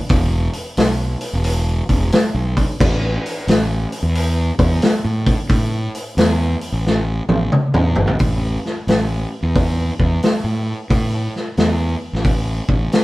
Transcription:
0.09 E1, kick, open hi-hat
0.53 open hi-hat
0.77 B1, snare, open hi-hat
1.21 open hi-hat
1.33 E1
1.44 open hi-hat
1.89 E1, kick, open hi-hat
2.12 snare, open hi-hat
2.34 B1
2.57 kick, open hi-hat
2.80 A1, kick, crash
3.26 open hi-hat
3.47 A1, snare, open hi-hat
3.92 open hi-hat
4.03 E2
4.15 open hi-hat
4.59 E2, kick, open hi-hat
4.82 snare, open hi-hat
5.04 A2
5.26 kick, open hi-hat
5.49 A2, kick, open hi-hat
5.95 open hi-hat
6.17 E2, snare, open hi-hat
6.61 open hi-hat
6.72 A1
6.86 snare
7.29 A1, high tom
7.52 mid tom
7.74 E2, mid tom
7.96 G1, floor tom
8.07 A1, floor tom
8.19 A1, kick, open hi-hat
8.65 snare
8.87 A1, snare, open hi-hat
9.43 E2
9.55 kick, open hi-hat
9.99 E2, kick
10.22 snare, open hi-hat
10.44 A2
10.90 A2, kick, open hi-hat
11.36 snare
11.57 E2, snare, open hi-hat
12.13 A1, snare
12.24 kick, open hi-hat
12.68 A1, kick
12.92 snare, open hi-hat

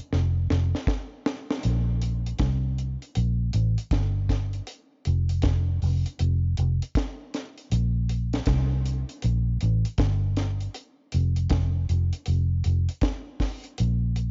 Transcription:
0.13 F1, snare
0.50 F1, snare
0.75 snare
0.87 kick, snare
1.26 snare
1.51 snare
1.63 A#1, closed hi-hat
2.02 closed hi-hat
2.26 closed hi-hat
2.39 C2, kick, snare, closed hi-hat
2.78 closed hi-hat
3.02 closed hi-hat
3.15 A#1, closed hi-hat
3.53 A1, closed hi-hat
3.78 closed hi-hat
3.91 G1, kick, snare, closed hi-hat
4.29 kick, snare, closed hi-hat
4.53 closed hi-hat
4.67 closed hi-hat
5.05 F1, closed hi-hat
5.29 closed hi-hat
5.42 F1, kick, snare, closed hi-hat
5.82 F1, open hi-hat
6.06 closed hi-hat
6.19 F1, closed hi-hat
6.57 F1, closed hi-hat
6.82 closed hi-hat
6.95 kick, snare, closed hi-hat
7.34 snare, closed hi-hat
7.58 closed hi-hat
7.72 A#1, closed hi-hat
8.09 closed hi-hat
8.33 snare, closed hi-hat
8.46 C2, kick, snare, closed hi-hat
8.86 closed hi-hat
9.09 closed hi-hat
9.22 A#1, closed hi-hat
9.61 A1, closed hi-hat
9.85 closed hi-hat
9.98 G1, kick, snare, closed hi-hat
10.37 snare, closed hi-hat
10.60 closed hi-hat
10.74 closed hi-hat
11.12 F1, closed hi-hat
11.36 closed hi-hat
11.50 F1, kick, snare, closed hi-hat
11.89 F1, closed hi-hat
12.13 closed hi-hat
12.26 F1, closed hi-hat
12.64 F1, closed hi-hat
12.89 closed hi-hat
13.01 kick, snare, closed hi-hat
13.40 kick, snare, open hi-hat
13.64 closed hi-hat
13.78 A#1, closed hi-hat
14.16 closed hi-hat

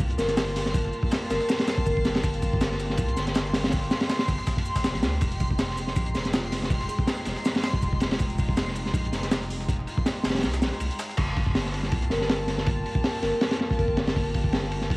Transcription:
Already playing: A#3 F4 G4 A5 C6
0.00 C2, open hi-hat
0.10 closed hi-hat
0.18 G1 A#4, snare, open hi-hat, shaker
0.28 snare, closed hi-hat
0.37 snare, open hi-hat, shaker
0.47 snare
0.56 snare, open hi-hat
0.66 snare
0.74 kick, open hi-hat, shaker
0.85 snare
0.93 open hi-hat, shaker
1.03 kick
1.11 snare, open hi-hat, shaker
1.30 G1 A#4, snare, open hi-hat, shaker
1.40 snare
1.49 snare, open hi-hat, shaker
1.59 snare, open hi-hat
1.68 snare, open hi-hat, shaker
1.78 kick
1.86 G1 A#4, kick, open hi-hat, shaker
1.97 kick
2.05 snare, open hi-hat, shaker
2.15 snare, open hi-hat
2.24 G1, kick, open hi-hat, shaker
2.34 closed hi-hat
2.42 kick, open hi-hat, shaker
2.53 kick
2.61 snare, open hi-hat, shaker
2.72 snare
2.80 open hi-hat, shaker
2.90 snare
2.97 C2, kick, open hi-hat, shaker
3.08 closed hi-hat
3.17 G1, snare, open hi-hat, shaker
3.27 snare, closed hi-hat
3.34 snare, open hi-hat, shaker
3.45 snare
3.53 snare, open hi-hat
3.64 snare, open hi-hat
3.68 snare, open hi-hat
3.72 kick, open hi-hat, shaker
3.83 snare
3.91 snare, open hi-hat, shaker
4.01 snare, open hi-hat
4.10 snare, open hi-hat, shaker
4.19 snare, open hi-hat
4.28 G1, kick, snare, open hi-hat, shaker
4.39 snare
4.47 kick, snare, open hi-hat, shaker
4.57 kick, open hi-hat
4.66 shaker
4.76 kick, snare, open hi-hat, shaker
4.84 F1, snare, open hi-hat, shaker
4.95 A#1, snare, open hi-hat
5.03 D2, snare, open hi-hat, shaker
5.21 F1 G#3 D#4 F4, kick, open hi-hat, shaker
5.32 closed hi-hat
5.40 kick, open hi-hat, shaker
5.51 kick
5.59 snare, open hi-hat, shaker
5.70 snare
5.77 open hi-hat, shaker
5.87 snare
5.96 A#1, kick, open hi-hat, shaker
6.06 closed hi-hat
6.14 F1 G#4, snare, open hi-hat, shaker
6.25 snare, closed hi-hat
6.33 F4, snare, open hi-hat, shaker
6.43 snare
6.52 snare, open hi-hat
6.62 snare
6.70 kick, open hi-hat, shaker
6.81 snare
6.89 G#4, open hi-hat, shaker
6.99 kick
7.08 snare, open hi-hat, shaker
7.26 F1, snare, open hi-hat, shaker
7.37 snare
7.45 snare, open hi-hat, shaker
7.55 snare, open hi-hat
7.64 snare, open hi-hat, shaker
7.74 kick
7.82 F1, kick, open hi-hat, shaker
7.93 kick
8.00 snare, open hi-hat, shaker
8.11 snare, open hi-hat
8.19 F1, kick, open hi-hat, shaker
8.30 closed hi-hat
8.39 kick, open hi-hat, shaker
8.49 kick
8.57 snare, open hi-hat, shaker
8.68 snare
8.76 open hi-hat, shaker
8.86 snare
8.94 A#1, kick, open hi-hat, shaker
9.05 closed hi-hat
9.13 F1, snare, open hi-hat, shaker
9.23 snare, closed hi-hat
9.32 snare, open hi-hat, shaker
9.42 snare
9.50 open hi-hat
9.61 snare
9.69 kick, open hi-hat, shaker
9.79 snare
9.87 open hi-hat, shaker
9.98 kick
10.06 snare, open hi-hat, shaker
10.24 F1, snare, open hi-hat, shaker
10.29 snare, open hi-hat
10.35 snare, open hi-hat
10.38 snare, open hi-hat
10.43 C2, snare, open hi-hat, shaker
10.54 snare, closed hi-hat, shaker
10.62 A#1, snare, open hi-hat, shaker
10.72 snare
10.80 C2, open hi-hat, shaker
10.91 closed hi-hat
10.99 snare, open hi-hat, shaker
11.10 snare
11.17 G1 A#3 F4 G4 A5, kick, open hi-hat, crash
11.37 kick, open hi-hat
11.47 kick
11.55 snare, open hi-hat
11.66 snare
11.74 open hi-hat
11.83 snare
11.92 C2, kick, open hi-hat
12.02 closed hi-hat
12.10 G1 A#4, snare, open hi-hat
12.21 snare
12.29 snare, open hi-hat
12.48 snare, open hi-hat
12.58 snare
12.66 kick, open hi-hat
12.86 open hi-hat
12.95 kick
13.04 snare, open hi-hat
13.22 G1 A#4, snare, open hi-hat
13.41 snare, open hi-hat
13.51 snare, open hi-hat
13.60 snare, open hi-hat
13.71 kick
13.79 G1 A#4, kick, open hi-hat
13.88 kick
13.97 snare, open hi-hat
14.07 snare, open hi-hat
14.16 G1, kick, open hi-hat
14.34 kick, open hi-hat
14.44 kick
14.53 snare, open hi-hat
14.63 snare
14.72 open hi-hat
14.81 snare
14.90 C2, kick, open hi-hat

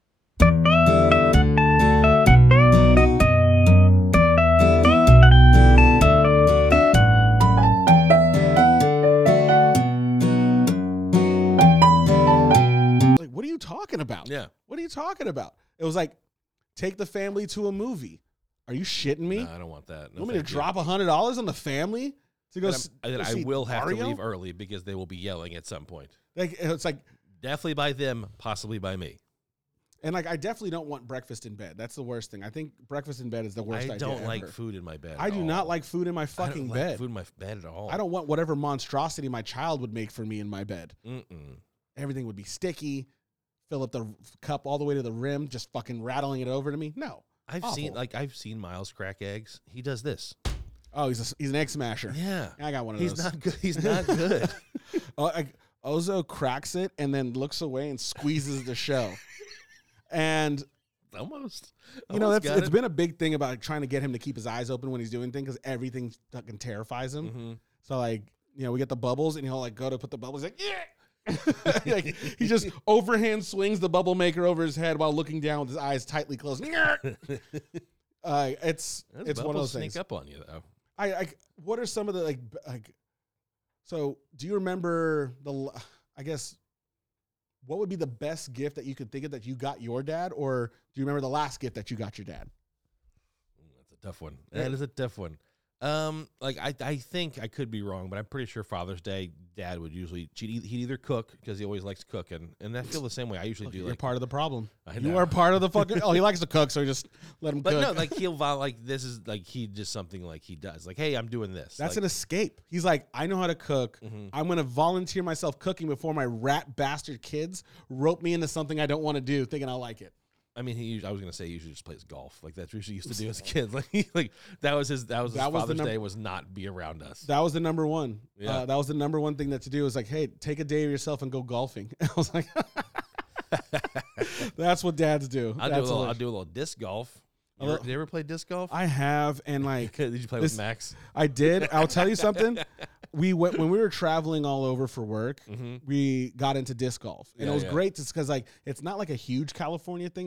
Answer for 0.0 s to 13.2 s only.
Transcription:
0.40 E2 D5
0.65 E5
0.86 D3 G3 B3 E4
1.12 E5
1.33 D2 D3 F#5
1.58 A5
1.79 D3 A3 D4 F#4
2.04 E5
2.26 B1 B2 F#5
2.51 D5
2.72 F#3 B3 D#4 F#4
2.97 D#4 F#4 D#5
3.20 F#2 B2 D#5
3.66 F#2
4.13 E2 D5
4.38 E5
4.59 D3 G3 B3 E4
4.83 B3 E4 E5
5.07 B1 B2
5.23 F#5
5.31 G5
5.53 D3 G3 B3 E4
5.78 A5
6.01 D2 D3 E5
6.25 D5
6.47 D3 A3 D4 F#4
6.70 D4 F#4 E5
6.93 A1 G2 F#5
7.40 F#2 B5
7.57 G#5
7.63 A5
7.87 E2 G5
8.10 E5
8.33 D3 G3 B3 E4
8.56 B3 E4 F#5
8.80 D3
9.03 D5
9.25 D3 A3 D4 F#4 E5
9.48 F#5
9.75 B2
10.20 F#3 B3 D#4 F#4
10.67 F#2
11.13 F#3 B3 D#4 F#4
11.58 E2 G5
11.82 B5
12.06 D3 G3 B3 E4
12.27 A5
12.51 B2 G5
13.00 C3

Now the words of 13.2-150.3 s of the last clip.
Like, what are you talking about? yeah. What are you talking about? It was like, take the family to a movie. Are you shitting me? I don't want that. you No, want me to thank you. drop a hundred dollars on the family to go? S- I'm- and go I see will have to leave early because they will be yelling at some point. Like it's like, Definitely by them, possibly by me. And like I definitely don't want breakfast in bed. That's the worst thing. I think breakfast in bed is the worst. I don't like ever. food in my bed. I do all. not like food in my I don't fucking like bed. Food in my bed at all. I don't want whatever monstrosity my child would make for me in my bed. Mm-mm. Everything would be sticky. Fill up the cup all the way to the rim, just fucking rattling it over to me. No. I've Awful. seen like I've seen Miles crack eggs. He does this. Oh, he's a, he's an egg smasher. Yeah. I got one of He's those. He's not good. He's not good. Oh, like, Ozo cracks it and then looks away and squeezes the shell. And Almost. you know Almost that's it's it. been a big thing about trying to get him to keep his eyes open when he's doing things because everything fucking terrifies him. Mhm. So like you know we get the bubbles and he'll like go to put the bubbles like yeah. like he just overhand swings the bubble maker over his head while looking down with his eyes tightly closed. uh, it's Those it's one of those things. up on you though. I, I what are some of the like like so do you remember the I guess what would be the best gift that you could think of that you got your dad or do you remember the last gift that you got your dad? That's a tough one. That is a tough one. Um, like I, I think I could be wrong, but I'm pretty sure Father's Day, Dad would usually he'd, he'd either cook because he always likes cooking, and I feel the same way. I usually do You're like, part of the problem. I You are part of the fucking Oh, he likes to cook, so just let him cook. but cook. no, like he'll like this is like he just something like he does. Like, hey, I'm doing this. That's like, an escape. He's like, I know how to cook. Mhm. I'm going to volunteer myself cooking before my rat bastard kids rope me into something I don't want to do, thinking I'll like it. I mean, he. usually- I was gonna say he usually just plays golf. Like that's what he used to do as a kid. Like, he, like that was his. That was his was the Father's num- Day. Was not be around us. That was the number one. Yeah. Uh, that was the number one thing that to do was like, hey, take a day of yourself and go golfing. I was like, that's what dads do. I'll do a little. I'll do a little disc golf. You ever, did you ever play disc golf? I have, and like, Did you play this- with Max? I did. I'll tell you something. We went when we were traveling all over for work. We got into disc golf, and Mm-hmm. Yeah, it was yeah. great just because like it's not like a huge California thing.